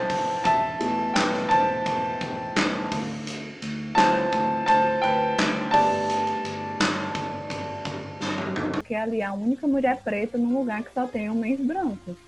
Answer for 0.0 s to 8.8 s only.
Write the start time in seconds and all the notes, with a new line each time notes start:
Already playing: E3 A3 C4 A4 B4 C5 E5 G5 A5
0.10 F1, kick, open hi-hat, ride
0.44 E1 E5 A5, kick, hi-hat pedal, ride
0.79 E1 B2 E3 A3, ride
1.14 E1 B4 G5, snare, clap, ride
1.33 snare
1.49 E1 C5 A5, kick, ride
1.86 E1, kick, ride
2.21 E1, kick, ride
2.55 E1 E3 A3 B3, snare, clap, ride
2.92 D2, kick, open hi-hat, ride
3.27 hi-hat pedal, ride
3.62 D2, ride
3.95 D2 E3 F3 C4 C5 A5, snare, clap, ride
4.32 D2, kick, ride
4.66 D2 C5 A5, kick, ride
5.02 D2 B4 G5, ride
5.38 D2, snare, clap, ride
5.71 G1 G3 A3 B3 D5 A5, kick, open hi-hat, ride
6.09 hi-hat pedal, ride
6.27 ride
6.44 G1, ride
6.80 G1, snare, clap, ride
7.15 G1, kick, ride
7.50 G1, kick, ride
7.85 G1, kick, ride
8.21 G1, snare
8.38 high tom
8.56 G1, mid tom
8.74 floor tom